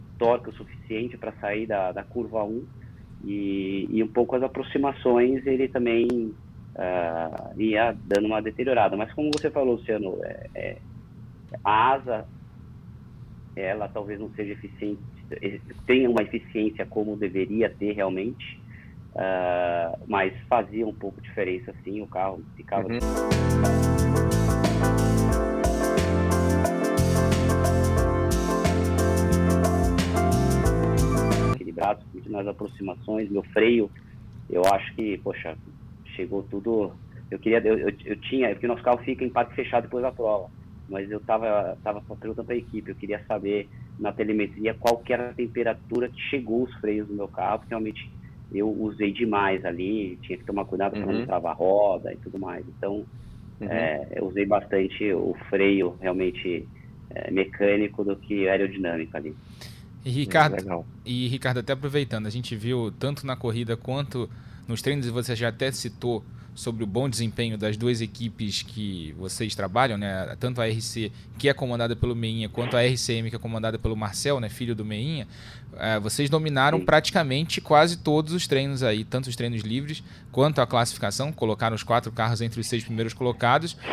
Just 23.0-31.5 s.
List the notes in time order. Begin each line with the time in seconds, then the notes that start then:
Already playing: A3 C4 E4 G4 A4 B4
23.15 A3 C4 E4 G4 B4, cabasa
23.31 E1, snare, cabasa
23.50 cabasa
23.63 A3 C4 E4 G4 B4, open hi-hat, cabasa, low woodblock
23.83 cabasa
23.98 E1, cabasa
24.14 A3 C4 E4 G4 B4, cabasa
24.31 A1, open hi-hat, cabasa
24.48 A3 C4 E4 G4 B4, kick, cabasa
24.64 snare, cabasa, low woodblock
24.81 A3 C4 E4 G4 B4, cabasa
24.98 open hi-hat, cabasa
25.18 cabasa
25.29 F3 A3 D4 F4 G4 C5, kick, cabasa
25.64 kick, open hi-hat, cabasa, low woodblock
25.80 A3 D4 F4 G4 C5, cabasa
25.97 F2, snare, cabasa
26.29 A3 D4 F4 G4 C5, open hi-hat, cabasa
26.50 cabasa
26.64 cabasa, low woodblock
26.81 A3 D4 F4 G4 C5, cabasa
26.97 F1, open hi-hat, cabasa
27.15 A3 D4 F4 G4 C5, cabasa
27.32 snare, cabasa
27.49 A3 D4 F4 G4 C5, cabasa
27.64 open hi-hat, cabasa, low woodblock
27.84 cabasa
27.96 A3 D4 F4 G4 C5, kick, cabasa
28.31 kick, open hi-hat, cabasa
28.48 A3 D4 F4 G4 C5, cabasa
28.64 F2, snare, cabasa, low woodblock
28.84 cabasa
28.97 A3 D4 F4 G4 C5, open hi-hat, cabasa
29.17 cabasa
29.31 F2, cabasa
29.47 A3 D4 F4 G4 C5, cabasa
29.63 A3 D4 F4 G4 F5, open hi-hat, cabasa, low woodblock
29.83 kick, cabasa
29.98 snare, cabasa
30.14 A3 D4 F4 G4 F5, cabasa
30.31 C2, open hi-hat, cabasa
30.51 cabasa
30.63 A1 A3 C4 E4 G4 B4 D6, kick, cabasa
30.83 high bongo
30.97 kick, open hi-hat, low conga, cabasa
31.14 A3 C4 E4 G4 B4, cabasa
31.31 snare, high bongo, cabasa, low woodblock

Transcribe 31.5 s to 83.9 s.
equilibrado, nas aproximações, meu freio, eu acho que, poxa, chegou tudo, eu queria, eu, eu, eu tinha, porque o nosso carro fica em parque fechado depois da prova, mas eu estava tava perguntando para a equipe, eu queria saber na telemetria qual que era a temperatura que chegou os freios do meu carro, porque realmente eu usei demais ali, tinha que tomar cuidado para não uhum. travar a roda e tudo mais. Então, uhum. é, eu usei bastante o freio realmente é, mecânico do que aerodinâmico ali. E Ricardo, e Ricardo, até aproveitando, a gente viu tanto na corrida quanto nos treinos, e você já até citou sobre o bom desempenho das duas equipes que vocês trabalham, né? Tanto a RC, que é comandada pelo Meinha, quanto a RCM, que é comandada pelo Marcel, né? Filho do Meinha. É, vocês dominaram praticamente quase todos os treinos aí, tanto os treinos livres quanto a classificação. Colocaram os quatro carros entre os seis primeiros colocados.